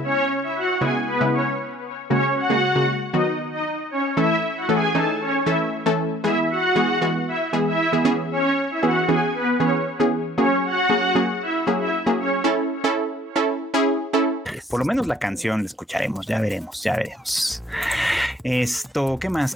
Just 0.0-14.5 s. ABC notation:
X:1
M:4/4
L:1/16
Q:1/4=116
K:Alyd
V:1 name="Supersaw synth"
[Cc]2 z [Ee] [Ff]2 [Gg] z [B,B]2 [Cc] z4 z | [Cc]2 [Ff]4 z2 [Dd] z2 [Dd] z2 [Cc] z | [Ee]2 z [Ff] [Gg]2 [Aa] z [Cc]2 [Ee] z4 z | [Ee]2 [Ff]4 z2 [Ee] z2 [Ee]2 z3 |
[Cc]2 z [Ee] [Ff]2 [Gg] z [B,B]2 [Cc] z4 z | [Cc]2 [Ff]4 z2 [Ee] z2 [Ee] z2 [Cc] z | z16 |]
V:2 name="Synth pluck"
[C,G,B,E]4 z2 [C,G,B,E]2 z [C,G,B,E]4 z3 | [C,G,^A,F]2 z [C,G,A,G] z [C,G,A,F]3 [D,F,B,F]6 z2 | [E,A,CA]2 z2 [E,A,CA] z [E,A,CD]2 z2 [E,A,CA]2 z [E,A,CA]2 z | [E,G,B,G]2 z2 [E,G,B,G] z [E,G,B,F]2 z2 [E,G,B,G]2 z [E,G,B,G] [E,B,CG]2- |
[E,B,CG]3 z [E,B,CG] z [E,B,CG]2 z2 [E,B,CG]2 z [E,B,CG]2 z | [F,^A,CG]2 z2 [F,A,CG] z [F,A,CG]2 z2 [F,A,CG]2 z [F,A,CG]2 z | [CEA]2 z [CEA]2 z2 [CEA]2 z [CEG]2 z [CEA]2 z |]